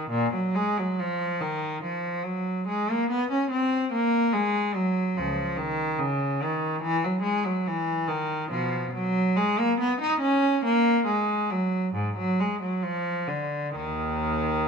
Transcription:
cello
0.10 A#2
0.33 F#3
0.55 G#3
0.78 F#3
0.99 F3
1.41 D#3
1.83 F3
2.23 F#3
2.67 G#3
2.91 A#3
3.10 B3
3.31 C#4
3.50 C4
3.93 A#3
4.33 G#3
4.74 F#3
5.17 C#2 F3
5.57 D#3
5.99 C#3
6.42 D#3
6.82 E3
7.04 F#3
7.22 G#3
7.45 F#3
7.67 E3
8.08 D#3
8.50 B2 F3
8.93 F#3
9.36 G#3
9.59 A#3
9.80 B3
10.01 D#4
10.20 C#4
10.64 A#3
11.06 G#3
11.50 F#3
11.94 G#2
12.17 F#3
12.40 G#3
12.62 F#3
12.83 F3
13.28 D3
13.75 D#2 D#3

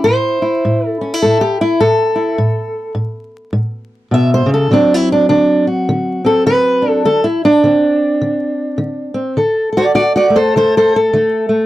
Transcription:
steel-string acoustic guitar
Already playing: E4
0.04 A2 C5
0.42 E4
0.65 A2
0.89 A4
1.01 C#4
1.14 E4
1.22 A2 A4
1.41 G4
1.61 E4
1.80 A2 A4
2.16 E4
2.38 A2
2.95 A2
3.53 A2
4.11 B2 E5
4.34 C5
4.46 C#3
4.54 A4
4.71 D3 F#3 C4 D4
4.94 E4
5.12 D4
5.29 D3 D4
5.67 F#4
5.89 D3
6.25 C4 A4
6.46 D3 B4
6.82 D4
6.90 A4
7.05 D3 A4
7.24 E4
7.45 D4
7.64 D3 C4
8.21 D3
8.78 D3
9.14 C4
9.37 D3 A4
9.73 A4
9.77 F#4 D5
9.95 D3 F#4 D5
10.16 F#4 D5
10.30 A3
10.36 A4 C5
10.56 D3 A4 C5
10.77 A4 C5
10.96 A4
11.13 D3 A3
11.49 A3

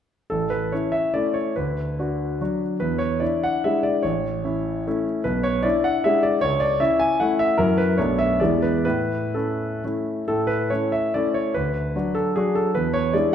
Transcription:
grand piano
0.30 A1 A4
0.50 B4
0.72 C#4 E4 C#5
0.92 E5
1.14 A3 C#4 E4 D5
1.34 C#5
1.56 D2 B4
1.99 D4 F#4
2.41 F#3 D4 F#4
2.80 E2 B4
2.98 C#5
3.20 D4 E4 D5
3.44 F#5
3.64 G#3 D4 E4 E5
3.83 D5
4.03 A1 C#5
4.45 C#4 E4
4.87 A3 C#4 E4
5.24 B1 B4
5.43 C#5
5.63 D4 E4 D5
5.84 F#5
6.04 G#3 D4 E4 E5
6.23 D5
6.41 C#2 C#5
6.60 D5
6.80 C#4 E4 E5
6.99 G#5
7.20 A3 C#4 E4 F#5
7.39 E5
7.58 F#2 F#3 C#4 E4 A#4
7.78 B4
7.98 B1 A3 B3 D4 C#5
8.19 E5
8.40 E2 G#3 B3 E4 D5
8.62 B4
8.85 A2 B4
9.34 C#4 E4 A4
9.84 A3 C#4 E4
10.28 A2 A4
10.47 B4
10.70 A3 C#4 E4 C#5
10.92 E5
11.14 A3 C#4 E4 D5
11.34 C#5
11.54 D2 B4
11.95 F#3 D4 F#4
12.15 A4
12.36 F#3 D4 F#4 G#4
12.55 A4
12.75 E2 B4
12.93 C#5
13.13 G#3 D4 E4 D5

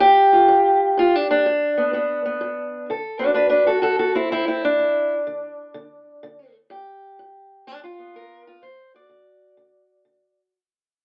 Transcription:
steel-string acoustic guitar
Already playing: F4
0.00 G2 G4
0.33 F4
0.48 G2
0.97 G2 F4
1.15 D4
1.31 D4
1.46 G2
1.78 B3
1.93 G2 B3
2.26 B3
2.41 G2
2.90 D3 A4
3.19 D4 F#4 B4
3.34 D3 D4 B4
3.49 D4 B4
3.66 F#4 A4
3.82 D3 F#4 A4
3.99 F#4 A4
4.15 C4 E4
4.31 D3 C4 E4
4.48 C4 E4
4.65 D4
4.79 D3
5.27 D3
5.74 D3
6.23 D3
6.70 G2 G4
7.19 G2
7.67 G2 D4
7.84 F4
7.99 B3
8.14 G2 A#4
8.47 F4
8.62 D3 C5
8.94 F#4 D5
9.09 D3
9.57 D3
10.05 D3

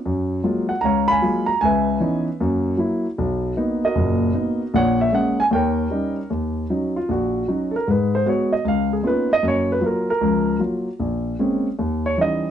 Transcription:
grand piano
0.06 F#2
0.43 F#3 G#3 A#3 F4
0.69 F#5
0.81 C#2 C#5 F5 A#5
1.08 F5 G#5 B5
1.22 F#3 G#3 A#3 F4
1.46 A#5
1.61 C#2 B4 E5 G#5
2.00 E3 B3 C#4 D#4
2.40 F#2 A#3
2.77 F#3 A#3 E4
3.18 B1
3.57 A#3 B3 D#4
3.85 F#4 A#4 D#5
3.95 F#1 A#2
4.34 A#3 B3 D#4
4.74 A#1 A#2 C#5 F#5
5.01 E5
5.12 G#3 A#3 C#4 F#5
5.40 G#5
5.51 D#2 A#4 C#5 G5
5.91 G3 C#4 D#4
6.30 D#2
6.70 F#3 C#4 D#4
6.96 F4
7.09 A#1 F#4
7.48 F#3 C#4 D#4
7.76 A#4
7.87 G#2 G#3 B4
8.15 C5
8.26 G#3 B3 F#4 C#5
8.53 D#5
8.65 C#2 F5
8.93 G#4
9.03 A#3 B3 C#4 D#4 F4 B4
9.33 D#5
9.43 F#2 A#3
9.48 C#5
9.72 B4
9.81 F#3 A#3 F4
9.86 A#4
10.10 A#4
10.21 C#2 F3
10.60 F#3 A#3 F4
11.00 A#1
11.39 G#3 A#3 C4 C#4
11.79 D#2
12.06 C#5
12.18 E3 G3 C#4 D#4 D#5

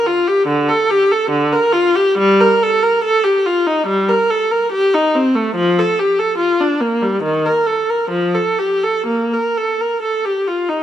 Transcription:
viola
0.06 F4
0.27 G4
0.47 D3
0.68 A4
0.90 G4
1.11 A4
1.30 D3
1.52 A#4
1.73 F4
1.95 G4
2.18 G3
2.40 A#4
2.62 A4
2.83 A#4
3.04 A4
3.23 G4
3.46 F4
3.66 D#4
3.87 G3
4.08 A#4
4.30 A4
4.51 A#4
4.72 G4
4.93 D#4
5.14 C4
5.35 A3
5.55 F3
5.79 A4
5.99 G4
6.19 A4
6.38 F4
6.60 D4
6.80 A#3
7.02 G3
7.23 D#3
7.46 A#4
7.66 A4
7.90 A#4
8.10 F3
8.34 A4
8.59 G4
8.83 A4
9.07 A#3
9.33 A#4
9.57 A4
9.80 A#4
10.02 A4
10.25 G4
10.48 F4
10.69 D#4

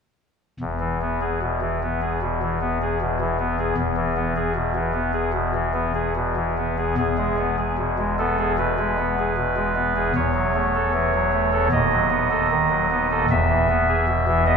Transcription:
pipe organ
0.60 E1 E2
0.80 E3
1.02 B3
1.21 G#4
1.42 B2
1.61 E3
1.83 B3
2.02 G#4
2.22 B2
2.42 E3
2.61 B3
2.82 G#4
3.01 B2
3.20 E3
3.39 B3
3.59 G#4
3.78 E1 E2
3.97 E3
4.17 B3
4.36 G#4
4.55 B2
4.75 E3
4.94 B3
5.13 G#4
5.34 B2
5.55 E3
5.74 B3
5.95 G#4
6.16 B2
6.36 E3
6.58 B3
6.78 G#4
6.98 E1 E2 G#4
7.18 G#3
7.38 B3
7.58 G#4
7.78 B2
7.98 G#3
8.19 B3 A4
8.39 G#4
8.58 B2 B4
8.79 G#3
8.98 B3
9.19 G#4
9.37 B2
9.57 G#3
9.76 B3
9.96 G#4
10.15 E1 E2 C#5
10.35 F#3
10.55 A3
10.75 A4
10.94 E3
11.14 F#3
11.33 A3
11.53 A4
11.72 D#1 D#2 D#5
11.92 F#3
12.11 B3
12.30 A4
12.51 D#3
12.70 F#3
12.91 B3
13.11 A4
13.30 E1 E2 E5
13.50 E3
13.69 B3
13.89 G#4
14.08 B2
14.28 E3
14.46 B3 D#5

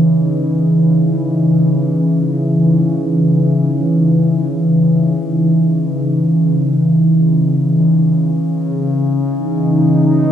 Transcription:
ambient pad
Already playing: C#3 E3 D#4 B4
7.82 C#3
8.60 E3
9.12 D#4
9.76 B4

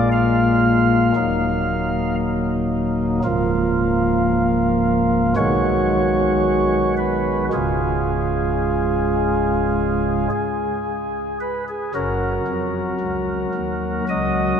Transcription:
pipe organ
Already playing: A#1 A#2 G#3 A#3 F4
0.12 F5
1.16 D#1 D#2 F#3 A#3 D#4
3.24 C#1 C#2 F3 A#3 F4
5.36 B1 B2 D#3 G#3 F#4 C#5
6.97 B4
7.53 C#1 C#2 C#3 G#3 F4 G#4
10.31 G#4
11.41 B4
11.69 G#4
11.95 F#1 F#2 F#3 F#4 A#4
12.48 F2
13.00 C#2
13.55 D#2
14.09 C#2 D#5

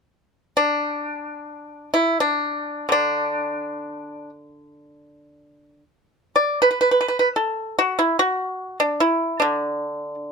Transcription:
pipa
0.57 D4
1.94 E4
2.20 D4
2.89 D3 D4
6.36 D5
6.62 B4
6.71 B4
6.81 B4
6.91 B4
7.01 B4
7.08 B4
7.19 B4
7.36 A4
7.79 F#4
7.99 E4
8.19 F#4
8.80 D4
9.00 E4
9.40 D3 D4

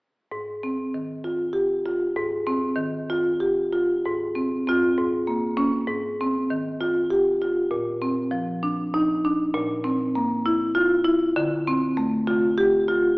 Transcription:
marimba
0.32 G#2
0.63 C4
0.94 D#3
1.24 F4
1.53 G4
1.86 F4
2.16 G#2
2.47 C4
2.76 D#3
3.10 F4
3.40 G4
3.73 F4
4.05 G#2
4.35 C4
4.67 C4 F4
4.98 G#2
5.27 A#3
5.57 A#3 C#4
5.88 G#2
6.21 C4
6.50 D#3
6.81 F4
7.10 G4
7.42 F4
7.71 A#2
8.02 C4
8.31 F3
8.63 D4
8.94 D#4
9.25 D4
9.54 A#2
9.84 C4
10.15 A#3
10.46 E4
10.75 F4
11.05 E4
11.36 D3
11.67 C4
11.97 A3
12.27 F4
12.58 G4
12.88 F4

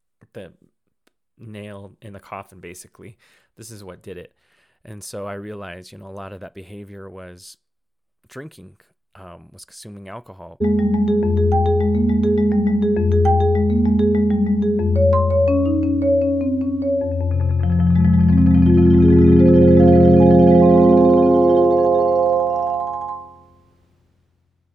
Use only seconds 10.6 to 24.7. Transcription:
marimba
Already playing: F2 G#4
10.64 G#3
10.79 G3
10.94 G#3
11.08 G#4
11.23 F2
11.37 G#4
11.52 G5
11.66 G#4
11.81 G#3
11.95 A#3
12.09 G#3
12.23 G#4
12.38 G#3
12.52 G3
12.67 G#3
12.82 G#4
12.97 F2
13.12 G#4
13.25 G5
13.40 G#4
13.55 G#3
13.70 A#3
13.86 G#3
13.99 G#4
14.15 G#3
14.30 G3
14.46 G#3
14.62 G#4
14.79 F2
14.96 C#5
15.13 C6
15.30 C#5
15.48 C#4
15.66 D#4
15.83 C#4
16.02 C#5
16.22 C#4
16.41 C4
16.61 C#4
16.82 C#5
17.01 F2
17.11 F2
17.21 F2
17.31 F2 C3
17.40 F2 C3
17.49 F2 C3
17.59 F2 C3
17.63 F3
17.69 F2 C3 F3
17.79 F2 C3 F3
17.87 F2 C3 F3
17.95 F2 F3 G#3
18.01 C3
18.05 F2 F3 G#3
18.09 C3 F3
18.14 F2 G#3
18.20 C3 F3 G#3
18.27 F2 C3 F3 C4
18.33 G#3
18.37 F2 C3 F3 C4
18.42 G#3
18.46 F2 C3 F3 C4
18.51 G#3 C4
18.55 F2 C3 F3
18.59 F3 G#3 C4
18.66 F2 C3 F3 G#3 C4 F4
18.74 C3 F3 G#3 C4 F4
18.79 F2 F4
18.85 F2 C3 F3 G#3 C4
18.90 G#3 C4 F4
18.95 F2 F3 F4
18.99 C3 F3 C4 G#4
19.03 F2 G#3 F4
19.08 C3 F3 C4 G#4
19.13 F2 G#3 C4 F4
19.18 C3 F3 G#3 F4 G#4
19.24 F2 C3 F3 C4 G#4
19.30 G#3 C4 F4 G#4
19.36 F2 C3 F3 G#3 C4 F4 C5
19.41 G#4
19.46 F2 C3 F3 G#3 C4 F4 G#4 C5
19.54 F2 F3 G#3 C4 F4 G#4 C5
19.58 C3 F3 C4 C5
19.63 F2 F4 G#4
19.67 C3 F3 G#3 C4 C5
19.71 C4 F4 G#4 C5
19.76 F2 C3 G#3 G#4 F5
19.80 F3 C4 F4 C5
19.86 F2 C3 F3 G#3 F4 G#4 C5 F5
19.92 G#3 C4 F4 C5 F5
19.96 C3 F3 G#4 F5
20.00 G#3 C4 G#4 C5
20.05 C3 F3 C4 F4 F5
20.09 G#3 F4 G#4 C5 F5
20.14 F3 C4 C5
20.18 C3 F3 G#3 F4 G#4 F5 G#5
20.22 C4 C5 F5
20.27 C4 G#4 C5 G#5
20.31 F3 G#3 F4 G#4 C5 F5 G#5
20.39 F3 G#3 C4 F4 G#4 C5 F5 G#5
20.46 F3 C4 F4 G#4 C5 F5 G#5
20.51 F3 G#3 C4 F4 C5 F5 G#5
20.58 G#3 G#4 F5 G#5 C6
20.63 C4 F4 G#4 C5 F5
20.67 G#3 F4 C5 G#5 C6
20.71 C4 G#4 F5 G#5
20.76 G#3 F4 C5 F5 C6
20.80 C4 G#4 C5 G#5 C6
20.84 G#3 F4 F5 G#5
20.89 C4 F4 G#4 C5 F5 C6
20.94 C4 G#4 C5 F5 G#5 C6
21.01 F4 C5 F5 G#5 C6
21.05 C4 G#4 G#5
21.09 F4 G#4 C5 F5 C6
21.14 C4 F4 C5 F5 G#5 C6
21.19 C4 G#4 G#5
21.24 F4 G#4 C5 F5 C6
21.29 C5 F5 G#5 C6
21.33 F4 G#4 F5 G#5 C6
21.38 F4 G#4 C5 G#5
21.43 C5 F5 C6
21.48 F4 G#4 C5 F5 G#5 C6
21.55 F4 G#4 C5 F5 G#5 C6
21.62 G#4 C5 F5 G#5 C6
21.70 G#4 C5 F5 G#5 C6
21.77 G#4 C5 F5 G#5 C6
21.83 G#4 C5 F5 G#5 C6
21.90 C5 F5 G#5 C6
21.95 G#4 F5 G#5 C6
22.00 C5 F5
22.05 C5 G#5 C6
22.09 F5 G#5 C6
22.15 C5 F5 G#5 C6
22.23 C5 F5 G#5 C6
22.29 C5 F5 G#5 C6
22.36 F5 G#5 C6
22.43 F5
22.47 F5 G#5 C6
22.53 F5 G#5 C6
22.59 F5 G#5 C6
22.66 F5 G#5 C6
22.73 G#5 C6
22.80 G#5 C6
22.87 G#5 C6
22.93 G#5 C6
23.01 G#5 C6
23.08 G#5 C6

